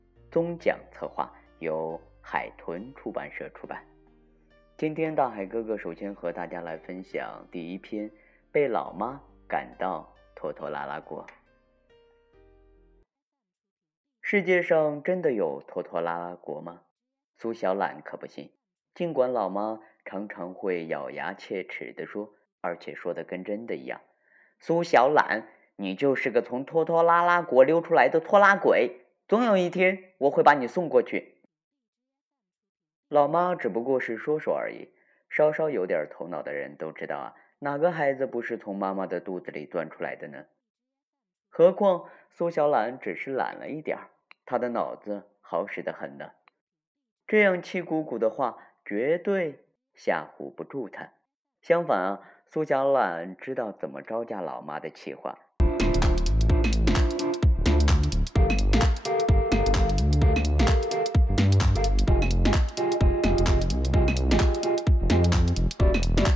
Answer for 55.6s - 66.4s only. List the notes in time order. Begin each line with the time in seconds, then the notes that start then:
Already playing: D4 E4 F4 C5
55.79 D1 D4 E4 F4 C5, snare, open hi-hat, claves
55.94 D1, closed hi-hat
56.03 D4 E4 F4 C5, kick, clap
56.18 closed hi-hat
56.26 A1, open hi-hat
56.41 closed hi-hat
56.49 D4 E4 F4 C5, kick
56.64 snare, claves
56.73 open hi-hat
56.87 F1 D4 E4 F4 C5, snare, closed hi-hat
56.96 kick, clap
57.11 closed hi-hat
57.19 D4 E4 F4 C5, open hi-hat
57.34 closed hi-hat
57.43 kick
57.57 D1
57.66 D2 D4 E4 F4 C5, snare, open hi-hat
57.80 closed hi-hat
57.89 kick, clap
58.03 closed hi-hat
58.12 D1, open hi-hat
58.27 closed hi-hat
58.35 G1 G4 A4 A#4 F5, kick
58.50 snare, claves
58.59 open hi-hat
58.73 A#1 G4 A4 A#4 F5, snare, closed hi-hat
58.82 kick, clap
58.97 closed hi-hat
59.05 G4 A4 A#4 F5, open hi-hat
59.20 closed hi-hat
59.28 G1 G4 A4 A#4 F5, kick
59.52 G1 G4 A4 A#4 F5, snare, open hi-hat, claves
59.66 G1, closed hi-hat
59.75 G4 A4 A#4 F5, kick, clap
59.89 closed hi-hat
59.98 D2, open hi-hat
60.13 closed hi-hat
60.22 G4 A4 A#4 F5, kick
60.36 snare, claves
60.45 open hi-hat
60.59 A#1 G4 A4 A#4 F5, snare, closed hi-hat
60.68 kick, clap
60.83 closed hi-hat
60.91 G4 A4 A#4 F5, open hi-hat
61.06 closed hi-hat
61.15 kick
61.29 G1
61.38 G2, snare, open hi-hat
61.52 closed hi-hat
61.61 kick, clap
61.75 G1 G4 A4 A#4 F5, closed hi-hat
61.84 open hi-hat
61.99 closed hi-hat
62.07 F1 F4 G4 G#4 D#5, kick
62.22 snare, claves
62.31 open hi-hat
62.45 G#1 F4 G4 G#4 D#5, snare, closed hi-hat
62.54 kick, clap
62.69 closed hi-hat
62.77 F4 G4 G#4 D#5, open hi-hat
62.92 closed hi-hat
63.00 F1 F4 G4 G#4 D#5, kick
63.24 F1 F4 G4 G#4 D#5, snare, open hi-hat, claves
63.38 F1, closed hi-hat
63.47 F4 G4 G#4 D#5, kick, clap
63.62 closed hi-hat
63.70 C2, open hi-hat
63.85 closed hi-hat
63.93 F4 G4 G#4 D#5, kick
64.08 snare, claves
64.17 open hi-hat
64.31 G#1 F4 G4 G#4 D#5, snare, closed hi-hat
64.40 kick, clap
64.55 closed hi-hat
64.63 F4 G4 G#4 D#5, open hi-hat
64.78 closed hi-hat
64.87 kick
65.01 F1
65.10 F2 F4 G4 G#4 D#5, snare, open hi-hat
65.24 closed hi-hat
65.33 kick, clap
65.48 closed hi-hat
65.56 F1, open hi-hat
65.71 closed hi-hat
65.79 E1 E4 F#4 G4 D5, kick
65.94 snare, claves
66.03 open hi-hat
66.17 G1 E4 F#4 G4 D5, snare, closed hi-hat
66.26 kick, clap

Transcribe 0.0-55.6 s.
宗讲策划由海豚出版社出版。今天大海哥哥首先和大家来分享第一篇。被老妈赶到拖拖拉拉国。世界上真的有拖拖拉拉国吗？苏小懒可不信。尽管老妈常常会咬牙切齿地说，而且说的跟真的一样。苏小懒，你就是个从拖拖拉拉国溜出来的拖拉鬼，总有一天我会把你送过去。老妈只不过是说说而已，稍稍有点头脑的人都知道啊。哪个孩子不是从妈妈的肚子里钻出来的呢？何况苏小懒只是懒了一点儿，他的脑子好使得很呢。这样气鼓鼓的话绝对吓唬不住他。相反啊，苏小懒知道怎么招架老妈的气话，